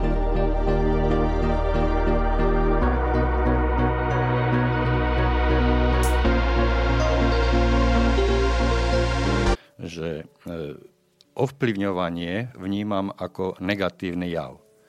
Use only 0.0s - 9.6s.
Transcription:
Already playing: D#1 D#3 A#3 D#4 F4 G4 A#4 D5 G5
0.02 D#3 A#3 F4 G4 D5
0.35 D#3 A#3 F4 G4 D5
0.67 D#3 A#3 F4 G4 D5
1.10 D#3 A#3 F4 G4 D5
1.42 D#3 A#3 F4 G4 D#5
1.74 D#3 A#3 F4 G4 D5
2.06 D#3 A#3 F4 G4 D5
2.38 D#3 A#3 F4 G4 D5
2.81 B1 B2 B3 D#4 F#4 A#4 B4 C#5 F#5
3.13 B2 B3 D#4 A#4 D#5
3.45 B2 B3 D#4 A#4 C#5
3.77 B2 B3 D#4 A#4 C#5
4.09 B2 B3 D#4 C#5 A#5
4.52 B2 B3 D#4 A#4 C#5
4.84 B2 B3 D#4 A#4 D#5
5.17 B2 B3 D#4 A#4 C#5
5.49 B2 B3 D#4 A#4 C#5
5.60 B2 B3 D#4 A#4 D#5
5.92 B2 B3 D#4 A#4 C#5
6.03 open hi-hat
6.24 A#1 A#2 A#3 C#4 F4 A#4 C5 F5
6.56 A#2 A#3 C#4 F4 C#5
6.88 A#2 A#3 C#4 F4 C5
7.00 D#5
7.20 A#2 A#3 C#4 F4 C5
7.32 A#4
7.43 A#4
7.52 A#2 A#3 C#4 F4 C5
7.95 A#2 A#3 C#4 F4 C5
8.17 G4
8.27 A#2 A#3 C#4 F4 G4 C#5
8.59 A#2 A#3 C#4 F4 C5
8.71 A#4
8.82 A#4
8.92 A#2 A#3 C#4 F4 C5
9.24 G3 D4 F4 A4 A#4
9.46 G1 G3 D4 F4 G4 A#4 D5 G5 A5

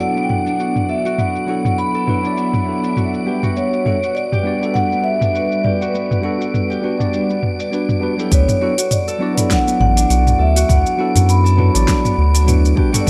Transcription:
Already playing: F#3 B3 D4 E4 F#4 A4 F#5 D7
0.00 D4 F#5, shaker
0.16 B3, shaker
0.23 G5
0.29 F#5, mid tom
0.46 D4, shaker
0.59 F#4, shaker
0.76 mid tom, shaker
0.89 A4 E5
1.05 F#4, shaker
1.18 B3 E5 F#5, mid tom, shaker
1.36 shaker
1.47 F#3 B3 D4 E4 F#4 A4
1.65 F#4, mid tom, shaker
1.78 B5, shaker
1.95 A4, shaker
2.06 F#3 B3 D4 E4 F#4 B4, mid tom
2.23 F#3 B3 D4 E4 D5, shaker
2.37 D4, shaker
2.54 B3, mid tom, shaker
2.65 F#3 B3 D4 E4 A4
2.83 D4, shaker
2.96 F#4, mid tom, shaker
3.14 shaker
3.25 G3 B3 D4 G4 B4 F#5
3.43 F#4, mid tom, shaker
3.56 B3 C#5, shaker
3.73 shaker
3.84 G3 B3 D4 F#4 A4, mid tom
4.03 F#4, shaker
4.15 D5, shaker
4.32 G4, mid tom, shaker
4.43 G3 B3 D4 F#4 D5
4.58 G3 B3 D4
4.63 A4 F#5, shaker
4.74 D4 F#5, mid tom, shaker
4.92 B3, shaker
5.04 E5
5.21 D4, mid tom, shaker
5.35 F#4, shaker
5.52 shaker
5.64 G4 D5, mid tom
5.81 F#4, shaker
5.94 B3, shaker
6.11 mid tom, shaker
6.22 G3 B3 D4 F#4 A4 F#5
6.40 F#4, shaker
6.54 mid tom, shaker
6.70 G4, shaker
6.82 G3 B3 D4 F#4 B4
6.98 G3 B3 D4 D5 F#5, mid tom, shaker
7.13 D4, shaker
7.30 B3, shaker
7.43 mid tom
7.59 D5, shaker
7.70 G3 B3 D4 F#4 B4, shaker
7.89 mid tom, shaker
8.00 G3 B3 D4 F#4 B4
8.17 F#3 B3 D4 E4 G4 A4, shaker
8.31 D2 B3 C#5 D7, kick, open hi-hat, shaker
8.48 mid tom, shaker
8.60 F#3 B3 D4 E4 F#4 A4
8.78 F#4, open hi-hat, shaker
8.91 D5, mid tom, open hi-hat, shaker
9.08 A4, shaker
9.19 F#3 B3 D4 E4 F#4 D5
9.33 F#3 B3 D4
9.38 E4 A4, mid tom, open hi-hat, shaker
9.50 D4 F#5, kick, snare, open hi-hat, shaker
9.67 B3, shaker
9.80 A1 F#5, mid tom
9.96 D4, open hi-hat, shaker
10.09 B1 F#4, open hi-hat, shaker
10.27 mid tom, shaker
10.39 D2 A4 E5
10.56 F#4, open hi-hat, shaker
10.69 D2 B3 F#5, kick, mid tom, open hi-hat, shaker
10.86 shaker
10.97 F#3 B3 D4 E4 F#4 A4
11.15 F#2 F#4, mid tom, open hi-hat, shaker
11.29 B5, open hi-hat, shaker
11.44 A4, shaker
11.56 F#3 B3 D4 E4 F#4 B4, mid tom
11.73 A1 F#3 B3 D4 E4 D5, open hi-hat, shaker
11.87 D4, kick, snare, open hi-hat, shaker
12.04 B3, mid tom, shaker
12.18 D2
12.34 D4, open hi-hat, shaker
12.45 F#3 B3 D4 E4 F#4 B4, mid tom, open hi-hat, shaker
12.65 shaker
12.75 G3 B3 D4 F#4 G4 B4, kick
12.92 G3 B3 D4 F#4 A4 F#5, mid tom, open hi-hat, shaker
13.01 D5
13.06 B3, kick

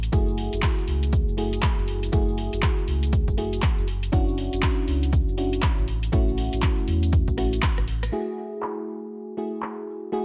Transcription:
0.03 closed hi-hat, cabasa
0.12 F#1 A3 E4 F#4 G#4, kick, closed hi-hat, cabasa
0.28 cabasa
0.38 open hi-hat
0.53 F#1, closed hi-hat, cabasa
0.62 kick, clap, closed hi-hat, cabasa
0.78 cabasa
0.88 C#2, open hi-hat
1.03 closed hi-hat, cabasa
1.13 kick, closed hi-hat, cabasa
1.28 F#1, cabasa
1.37 A3 E4 F#4 G#4, open hi-hat
1.53 closed hi-hat, cabasa
1.62 kick, clap, closed hi-hat, cabasa
1.78 F#1, cabasa
1.88 open hi-hat
2.03 closed hi-hat, cabasa
2.12 F#1 A3 E4 F#4 G#4, kick, closed hi-hat, cabasa
2.28 cabasa
2.38 open hi-hat
2.53 F#1, closed hi-hat, cabasa
2.62 kick, clap, closed hi-hat, cabasa
2.78 cabasa
2.88 C#2, open hi-hat
3.03 closed hi-hat, cabasa
3.13 kick, closed hi-hat, cabasa
3.28 F#1, kick, cabasa
3.37 A3 E4 F#4 G#4, open hi-hat
3.53 closed hi-hat, cabasa
3.62 kick, clap, closed hi-hat, cabasa
3.78 F#1, cabasa
3.88 open hi-hat
4.03 closed hi-hat, cabasa
4.12 F#1 C#4 D4 E4 F#4, kick, closed hi-hat, cabasa
4.28 cabasa
4.38 open hi-hat
4.53 F#1, closed hi-hat, cabasa
4.62 kick, clap, closed hi-hat, cabasa
4.78 cabasa
4.88 C#2, open hi-hat
5.03 closed hi-hat, cabasa
5.13 kick, closed hi-hat, cabasa
5.28 F#1, cabasa
5.37 C#4 D4 E4 F#4, open hi-hat
5.53 closed hi-hat, cabasa
5.62 kick, clap, closed hi-hat, cabasa
5.78 A1, cabasa
5.88 open hi-hat
6.03 closed hi-hat, cabasa
6.12 A1 A3 C#4 E4 F#4, kick, closed hi-hat, cabasa
6.28 cabasa
6.38 open hi-hat
6.53 A1, closed hi-hat, cabasa
6.62 kick, clap, closed hi-hat, cabasa
6.78 cabasa
6.88 E2, open hi-hat
7.03 closed hi-hat, cabasa
7.13 kick, closed hi-hat, cabasa
7.28 A1, kick, cabasa
7.37 A3 C#4 E4 F#4, cross-stick, open hi-hat
7.53 closed hi-hat, cabasa
7.62 kick, cross-stick, clap, closed hi-hat, cabasa
7.78 A1, cross-stick, cabasa
7.88 open hi-hat
8.03 cross-stick, closed hi-hat, cabasa
8.12 A3 E4 F#4 G#4
8.62 clap
9.37 A3 E4 F#4 G#4
9.62 clap
10.12 A3 E4 F#4 G#4

